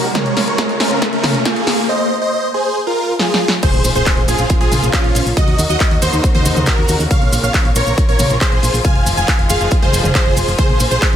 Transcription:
Already playing: C#3 F#3 A#3 D#4 F#4, riser
0.04 D#2
0.15 C#3 F3 A#3 C4 F4 A#4 C#5, kick, snare, closed hi-hat, mid tom
0.26 A#1, closed hi-hat
0.37 A#1, snare, open hi-hat
0.48 A#1 A#4 C#5, closed hi-hat
0.58 kick, snare, closed hi-hat
0.69 A#1, closed hi-hat
0.80 A#1 C#4 A#4, snare, open hi-hat
0.91 A#1, closed hi-hat
1.02 kick, snare, closed hi-hat
1.13 A#1 C#4 A#4, closed hi-hat
1.24 snare, open hi-hat, mid tom
1.35 A#1, closed hi-hat
1.45 F4 G#4, kick, snare, closed hi-hat
1.56 A#1, closed hi-hat
1.67 A#1, snare, open hi-hat
1.78 A#1
1.89 C5 D#5
2.22 C5 D#5
2.54 G#4 C5
2.87 F4 A#4
3.19 F4 G#4, snare
3.34 snare
3.48 snare
3.63 C#3 F3 A#3 F4 G#4 C5, kick, closed hi-hat, mid tom, crash, impact, maracas
3.74 A#1, closed hi-hat
3.84 A#1, open hi-hat, maracas
3.95 A#1 G#4 C5, closed hi-hat, maracas
4.06 kick, clap, closed hi-hat, maracas
4.17 A#1, closed hi-hat
4.28 A#1 F4 G#4, open hi-hat, maracas
4.38 A#1, closed hi-hat, maracas
4.50 kick, closed hi-hat, maracas
4.61 A#1 F4 G#4, closed hi-hat
4.72 A#1, open hi-hat, mid tom, maracas
4.83 A#1, closed hi-hat, maracas
4.93 C#4 F4, kick, clap, closed hi-hat, maracas
5.04 A#1, closed hi-hat
5.15 A#1, open hi-hat, maracas
5.26 A#1, maracas
5.37 C#3 F#3 D#4 F#4 D#5, kick, closed hi-hat, mid tom, maracas
5.48 D#2, closed hi-hat
5.58 D#2, open hi-hat, maracas
5.69 D#2 F#4 D#5, closed hi-hat, maracas
5.80 kick, clap, closed hi-hat, maracas
5.91 D#2, closed hi-hat
6.02 D#2 D#4 C5, open hi-hat, maracas
6.13 D#2, closed hi-hat, maracas
6.24 kick, closed hi-hat, maracas
6.35 D#2 D#4 C5, closed hi-hat, mid tom
6.45 D#2, open hi-hat, maracas
6.56 D#2, closed hi-hat, mid tom, maracas
6.66 F#4 A#4, kick, clap, closed hi-hat, maracas
6.78 D#2, closed hi-hat
6.88 D#2, open hi-hat, maracas
7.00 D#2, maracas
7.11 F3 C4 F4 C#5 F5, kick, closed hi-hat, mid tom, maracas
7.22 A#1, closed hi-hat
7.32 A#1, open hi-hat, maracas
7.43 A#1 C#5 F5, closed hi-hat, maracas
7.54 kick, clap, closed hi-hat, maracas
7.65 A#1, closed hi-hat
7.75 A#1 A#4 C#5, open hi-hat, maracas
7.87 A#1, closed hi-hat, maracas
7.98 kick, closed hi-hat, maracas
8.09 A#1 A#4 C#5, closed hi-hat
8.19 A#1, open hi-hat, mid tom, maracas
8.30 A#1, closed hi-hat, maracas
8.41 G#4 C5, kick, clap, closed hi-hat, maracas
8.52 A#1, closed hi-hat
8.63 A#1, open hi-hat, maracas
8.74 A#1, maracas
8.84 D#3 G#3 C5 F5 G#5, kick, closed hi-hat, mid tom, maracas
8.96 F1, closed hi-hat
9.06 F1, open hi-hat, maracas
9.17 F1 F5 G#5, closed hi-hat, maracas
9.28 kick, clap, closed hi-hat, maracas
9.39 F1, closed hi-hat
9.50 F1 G#4 F5, open hi-hat, maracas
9.61 F1, closed hi-hat, maracas
9.71 kick, closed hi-hat, maracas
9.82 F1 G#4 C5, closed hi-hat, mid tom
9.93 F1, open hi-hat, maracas
10.04 F1, closed hi-hat, mid tom, maracas
10.15 G#4 C5, kick, clap, closed hi-hat, maracas
10.26 F1, closed hi-hat, mid tom
10.37 F1, open hi-hat, maracas
10.48 F1, maracas
10.58 C#3 A#3 G#4 C5, kick, closed hi-hat, mid tom, maracas
10.69 A#1, closed hi-hat
10.80 A#1, open hi-hat, ride, maracas
10.91 A#1 G#4 C5, closed hi-hat, maracas
11.02 kick, clap, closed hi-hat, maracas

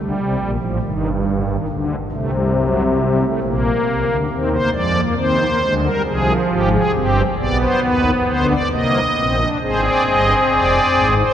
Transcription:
Already playing: D2 D3 G3
0.17 C2 C3
0.37 A#1 A#2
0.59 A1 A2 F3
0.81 G1 G2 D#3
1.25 D3
1.47 D#3
1.68 D2 D3
2.11 C2 C3 A3
2.33 G3
2.55 F#3
2.99 G3
3.20 A3
3.42 A#1 A#2 A#3
3.86 C2 C3
4.08 D2 D3
4.30 D#2 D#3 C4
4.51 A#3 C5
4.73 F2 F3 G#3 D5
4.95 A#3
5.17 D#2 D#3 C4 C5
5.39 A#3
5.61 D2 D3 G#3
5.82 G3 A#4
6.05 C2 C3 F3 G#4
6.50 G#1 G#2 G4
6.72 G#4
6.94 G1 G2 C4 G4
7.38 B1 B2 B3 D5
7.61 C5
7.83 D#2 D#3 B4
8.26 D2 D3 C5
8.49 D5
8.71 C2 C3 A#3 D#5
9.16 A#1 A#2 C4
9.39 D4
9.61 G#1 G#2 C4 G#4 C5
9.84 D5
10.07 G1 G2 D#5
10.51 F1 F2 D5
10.95 G#1 G#2
11.17 C5

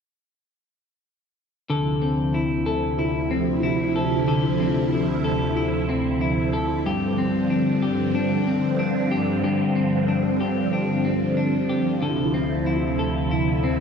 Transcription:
1.69 D2 C3 D3 F3 E4 A4
2.02 C4
2.34 E4
2.66 A4
2.99 E4
3.31 C4
3.63 E4
3.96 A4
4.28 D3 A4
4.60 C4
4.93 E4
5.24 A4
5.57 E4
5.89 C4
6.21 E4
6.53 A4
6.84 G2 D3 F3 C4 G4
7.18 C4
7.50 D4
7.82 G4
8.15 D4
8.47 C4
8.79 D4
9.11 G4
9.44 G2 G4
9.76 C4
10.08 D4
10.40 G4
10.73 D4
11.05 C4
11.37 D4
11.69 G4
12.02 D2 C3 D3 E4 A4
12.34 C4
12.66 E4
12.99 A4
13.31 E4
13.64 C4

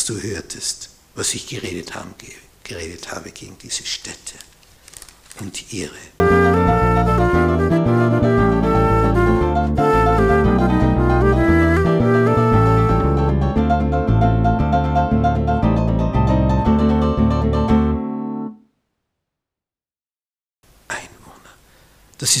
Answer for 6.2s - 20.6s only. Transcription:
Already playing: D4 G4 A4 C5
6.30 F2 A#3 A4 D5 F5 A#5
6.44 D5 F5 A#5
6.54 D4 A4 C5 D5 F5 A#5
6.66 A#1 D5 F5 A#5
6.81 A#1 F3
6.95 D5 F5 A#5
7.05 D4 A4 C5, muted cavaquinho stroke
7.18 F4 D5 F5 A#5
7.33 E2 E3 A#3 D4 G4 A#4 D5 E5
7.48 A#4 D5 E5
7.58 G4, muted cavaquinho stroke
7.70 E3 A#3 D4 E4 G4 A#4 D5 E5
7.85 A#2 E3 F4 G4 A#4 D5 E5
8.00 A#4 D5 E5
8.10 A#3 D4 F4 G4
8.22 A#2 G4 A#4 D5 E5
8.37 A1 A2 G3 C#4 E4 G4 A4 C#5 G5
8.52 A4 C#5 G5
8.62 G3 C#4 E4 G4 A4 C#5 G5
8.75 A1 A4 C#5 G5
8.89 A1 E3
9.02 G3 C#4 E4 A4 C#5 G5
9.14 F4, muted cavaquinho stroke
9.26 A3 C4 F4 A4 C#5 G5
9.41 D2 D3 D4 A4 C5 F5
9.55 A4 C5 F5
9.66 muted cavaquinho stroke
9.77 D3 A3 C4 F4 A4 C5 F5
9.92 A1 A2 D4 A4 C5 F5
10.06 A4 C5 F5
10.17 A3 C4 F4 G4
10.29 D2 A4 C5 F5
10.44 B1 B2 G3 A3 D#4 A4 B4 D#5 G5
10.58 F4 B4 D#5 G5
10.69 D#4 A4 B4 D#5 G5
10.80 B1 G3 A3 D#4 B4 D#5 G5
10.96 B1 B2 F4
11.09 B4 D#5 G5
11.20 G3 A3 D#4 G4, muted cavaquinho stroke
11.32 E4 B4 D#5 G5
11.47 E2 E3 A#3 D4 G4 A#4 D5 E5
11.61 A#4 D5 E5
11.73 G4, muted cavaquinho stroke
11.84 E3 A#3 D4 G4 A#4 D5 E5
11.99 A#2 E3 G4 A#4 D5 E5
12.14 A#4 D5 E5
12.25 A#3 D4 G4 A4
12.37 A#2 A#4 D5 E5
12.51 A1 A2 G3 C#4 F4 G4 A4 C#5 G5
12.66 A4 C#5 G5
12.77 G4 A4 C#5 G5
12.88 A1 G3 C#4 F4 A4 C#5 G5
13.03 C#2 E3
13.17 A4 C#5 G5
13.28 G3 C#4 F4, muted cavaquinho stroke
13.41 A4 C#5 G5
13.55 D2 D3 A3 C4 D4 F4 A4 C5 F5
13.70 A4 C5 F5
13.80 A3 C4 F4, muted cavaquinho stroke
13.92 A4 C5 F5
14.07 A1 A2 D4 A4 C5 F5
14.21 A3 C4 F4 A4 C5 F5
14.44 A4 C5 F5
14.59 D2 D3 D4 A4 C5 F5
14.72 A3 C4 F4 A4 C5 F5
14.84 D4 A4 C5 F5
14.95 A4 C5 F5
15.10 D2 A2 A3 C4 F4
15.24 A4 C5 F5
15.35 A3 C4 F4, muted cavaquinho stroke
15.47 A4 C5 F5
15.62 A1 A2 G3 C4 D#4 G4 C5 D#5 A5
15.76 C5 D#5 A5
15.88 G3 C4 D#4, muted cavaquinho stroke
15.99 C5 D#5 A5
16.13 C2 A2 G4 C5 D#5 A5
16.27 G3 C4 D#4 C5 D#5 A5
16.49 C5 D#5 A5
16.65 D2 D3 A3 C4 F#4 A4 C5 D5
16.79 A3 C4 F#4 A4 C5 D5
16.89 F#4 A4 C5 D5
17.01 A4 C5 D5
17.17 D2 A2 A3 C4 F#4
17.30 A4 C5 D5
17.41 A3 C4 F#4, muted cavaquinho stroke
17.53 A4 C5 D5
17.68 D2 D3 A3 C4 F#4 A4 C5 D5

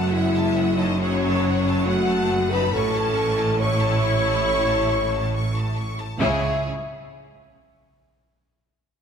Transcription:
Already playing: F#1 F#2 A3 F#5 A5
0.11 G#3 E4 E5 F#5
0.35 A5
0.58 F#5
0.77 F#3 D#4 D#5 A5
0.98 F#3 C#4 C#5 F#5
1.25 A5
1.46 F#5
1.68 A5
1.86 A3 F#4 F#5
2.10 A5
2.32 F#5
2.50 D#4 B4 A5 B5
2.72 A1 A2 C#4 A4 A5 C#6
2.96 A5
3.16 C#6
3.39 A5
3.59 E4 C#5 C#6
3.81 A5
4.03 C#6
4.24 A5
4.45 C#6
4.68 A5
4.90 C#6
5.12 A5
5.35 C#6
5.56 A5
5.78 C#6
5.99 A5
6.20 C#2 C#3 E4 G#4 C#5 E5

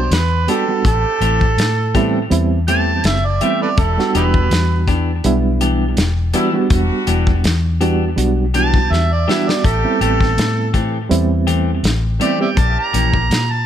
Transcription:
Already playing: G3 B3 D4 F#4 C5
0.11 E2 B4, snare, closed hi-hat
0.48 G3 B3 D4 F#4 G4 A4, closed hi-hat
0.69 G3 B3 D4 F#4
0.84 A1 A3 C4 G4 A4, kick, closed hi-hat
1.21 A1 E3 A3 C4 G4, closed hi-hat
1.41 kick
1.58 A2, snare, closed hi-hat
1.95 E3 G3 A3 B3 C4 E4 G4, kick, closed hi-hat
2.30 E2 G3 B3 C4 E4, closed hi-hat
2.68 E3 G3 A3 B3 C4 E4 G4 A5, closed hi-hat
3.04 F#1 E5, snare, closed hi-hat
3.25 D5
3.40 E3 G3 A3 B3 C4 E4 G4 E5, closed hi-hat
3.62 A4 B4 D5
3.78 E1 G3 D4 E4 A4, kick, closed hi-hat
3.98 G3 B3 D4 F#4, snare
4.15 E1 E3 B3 D4 D#4 G4 B4, closed hi-hat
4.34 kick
4.51 E2, snare, closed hi-hat
4.88 E3 B3 D4 G4, kick, closed hi-hat
5.24 B1 G3 B3 D4 E4, closed hi-hat
5.61 E3 B3 D4 G4, closed hi-hat
5.97 E1, snare, closed hi-hat
6.34 E3 G3 B3 D4 E4 F#4 G4, closed hi-hat
6.53 G3 B3 D4 F#4
6.70 E1 G3 D4 F#4, kick, closed hi-hat
7.07 E1 E3 B3 D4 G4, closed hi-hat
7.27 kick
7.44 E2, snare, closed hi-hat
7.81 E3 G3 B3 D4 F#4 G4, closed hi-hat
8.16 B1 G3 B3 D4 F#4, closed hi-hat
8.54 E3 G3 B3 D4 F#4 G4 A5, closed hi-hat
8.74 kick
8.91 E2 E5, snare
9.12 D5
9.28 E3 G3 B3 D4 E4 F#4 G4 E5, snare
9.49 D5, snare
9.64 A1 A3 G4 A4, kick, closed hi-hat
9.84 G3 B3 C4 E4
10.01 A1 E3 A3 C4 G4 A4, closed hi-hat
10.21 kick, snare
10.38 A2, snare, closed hi-hat
10.74 E3 A3 C4 G4, kick, closed hi-hat
11.09 E2 G3 B3 C4 E4, closed hi-hat
11.47 E3 A3 C4 G4, closed hi-hat
11.83 A1, snare, closed hi-hat
12.19 E3 G3 A3 B3 C4 E4 G4 D5, closed hi-hat
12.39 G3 B3 C4 G4 D5 E5 G5
12.57 A#1 A#3 C#4 G4 A5, kick, closed hi-hat
12.79 A#5
12.93 A#1 E3 A#3 C#4 G4, closed hi-hat
13.14 kick
13.30 A#2, snare, closed hi-hat
13.52 A5

